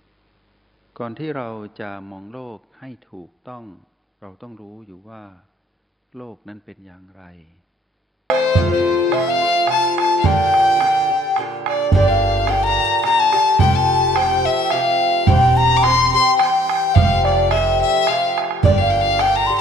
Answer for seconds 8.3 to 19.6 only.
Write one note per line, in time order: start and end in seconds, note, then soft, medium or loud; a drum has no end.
8.30 8.54 C3 soft
8.30 8.56 E3 soft
8.30 8.56 A3 medium
8.30 8.57 E4 medium
8.30 8.70 C5 medium
8.30 8.68 C5 medium
8.30 bodhran medium
8.55 9.10 C3 medium
8.55 9.11 F3 medium
8.55 9.12 A3 medium
8.55 9.13 F4 loud
8.55 bodhran medium
8.71 9.15 C5 medium
9.11 9.41 C3 medium
9.11 9.42 F3 soft
9.11 9.43 A3 medium
9.11 9.40 F4 medium
9.11 9.27 E5 medium
9.11 9.31 E5 medium
9.11 bodhran medium
9.27 9.71 F5 medium
9.27 9.69 F5 medium
9.41 9.67 F3 soft
9.41 9.68 A3 soft
9.41 9.67 F4 soft
9.67 10.23 C3 medium
9.67 10.24 F3 soft
9.67 10.24 A3 medium
9.67 10.25 F4 soft
9.67 9.96 A5 medium
9.67 9.98 A5 medium
9.67 bodhran medium
9.98 10.16 A5 medium
9.98 10.28 A5 medium
9.98 bodhran medium
10.19 10.27 F5 medium
10.24 10.78 A#2 medium
10.24 10.80 D3 medium
10.24 10.82 D4 medium
10.24 10.82 G4 medium
10.24 11.37 G5 medium
10.24 11.37 G5 loud
10.24 bodhran medium
10.54 bodhran soft
10.80 11.09 A#2 medium
10.80 11.10 D3 medium
10.80 11.10 D4 medium
10.80 11.08 G4 medium
10.80 bodhran medium
11.09 11.37 D3 soft
11.09 11.36 D4 soft
11.09 11.35 G4 medium
11.36 11.91 A#2 soft
11.36 11.92 D3 medium
11.36 11.93 D4 medium
11.36 11.95 G4 medium
11.36 bodhran medium
11.66 11.91 D5 medium
11.66 bodhran medium
11.92 12.77 G1 medium
11.92 12.46 A#2 medium
11.92 12.47 D3 medium
11.92 12.48 D4 medium
11.92 12.50 G4 loud
11.92 12.09 D5 medium
11.92 12.07 D5 loud
11.92 bodhran medium
12.08 12.50 F5 medium
12.08 12.52 F5 medium
12.47 13.02 A#2 soft
12.47 13.03 D3 medium
12.47 13.04 D4 medium
12.47 13.06 G4 medium
12.47 12.63 G5 medium
12.47 12.65 G5 medium
12.47 bodhran medium
12.64 13.04 A#5 medium
12.64 13.01 A#5 medium
13.03 13.33 A#2 soft
13.03 13.34 D3 medium
13.03 13.33 D4 soft
13.03 13.32 G4 medium
13.03 13.21 A#5 medium
13.03 13.20 A#5 medium
13.03 bodhran medium
13.19 13.62 A5 medium
13.19 13.59 A5 medium
13.33 13.60 D3 soft
13.33 13.60 D4 soft
13.33 13.59 G4 soft
13.33 bodhran medium
13.59 14.45 F1 medium
13.59 14.14 C3 medium
13.59 14.15 F3 medium
13.59 14.16 A3 medium
13.59 14.18 G4 medium
13.59 13.77 G5 medium
13.59 13.75 G5 loud
13.59 bodhran medium
13.75 14.18 A5 medium
13.75 14.14 A5 medium
14.14 14.69 C3 medium
14.14 14.71 F3 medium
14.14 14.71 A3 medium
14.14 14.73 G4 medium
14.14 14.47 G5 loud
14.14 14.47 G5 medium
14.14 bodhran medium
14.45 14.73 E5 medium
14.45 14.72 E5 medium
14.70 15.27 C3 soft
14.70 15.27 F3 soft
14.70 15.28 A3 medium
14.70 15.29 G4 soft
14.70 15.26 F5 medium
14.70 15.29 F5 medium
14.70 bodhran medium
15.27 16.12 E1 medium
15.27 15.82 G2 medium
15.27 15.83 E3 medium
15.27 15.85 C4 medium
15.27 15.85 G4 medium
15.27 15.59 G5 loud
15.27 15.56 G5 medium
15.27 bodhran medium
15.56 15.78 A#5 medium
15.56 15.84 A#5 loud
15.76 15.84 D6 medium
15.83 16.13 G2 medium
15.83 16.14 E3 soft
15.83 16.14 C4 medium
15.83 16.13 G4 medium
15.83 16.13 C6 loud
15.83 16.13 C6 medium
15.83 bodhran medium
16.14 16.39 E3 soft
16.14 16.40 C4 soft
16.14 16.40 G4 soft
16.14 16.38 C6 medium
16.14 16.37 C6 medium
16.37 16.95 G2 soft
16.37 16.95 E3 medium
16.37 16.95 C4 soft
16.37 16.66 G5 loud
16.37 16.96 G5 medium
16.37 bodhran medium
16.42 16.97 G4 medium
16.69 16.96 G5 loud
16.69 bodhran medium
16.94 17.81 F1 medium
16.94 17.49 C3 medium
16.94 17.51 F3 medium
16.94 17.52 A3 medium
16.94 17.54 G4 medium
16.94 17.26 F5 loud
16.94 17.24 F5 medium
16.94 bodhran medium
17.25 17.50 D5 loud
17.25 17.53 D5 medium
17.25 bodhran medium
17.51 18.06 C3 medium
17.51 18.07 F3 soft
17.51 18.08 A3 medium
17.51 18.10 G4 medium
17.51 17.79 E5 medium
17.51 17.81 E5 medium
17.51 bodhran medium
17.81 18.09 E5 medium
17.81 18.10 E5 medium
18.07 18.63 C3 soft
18.07 18.64 F3 medium
18.07 18.64 A3 soft
18.07 18.64 G4 soft
18.07 18.37 F5 medium
18.07 18.38 F5 medium
18.07 bodhran medium
18.38 bodhran medium
18.51 bodhran soft
18.63 19.48 G1 medium
18.63 19.18 A#2 medium
18.63 19.20 D3 medium
18.63 19.20 D4 medium
18.63 19.20 G4 loud
18.63 18.79 D5 medium
18.63 18.71 D5 loud
18.63 bodhran medium
18.78 18.92 F5 medium
18.78 19.23 F5 loud
18.90 19.02 G5 medium
19.01 19.21 F5 medium
19.19 19.49 A#2 medium
19.19 19.50 D3 medium
19.19 19.50 D4 medium
19.19 19.48 G4 medium
19.19 19.37 G5 medium
19.19 19.39 G5 loud
19.19 bodhran medium
19.35 19.56 A#5 medium
19.35 19.48 A#5 medium
19.47 19.60 G4 soft
19.47 19.60 C6 medium
19.51 19.60 D3 soft
19.51 19.60 D4 soft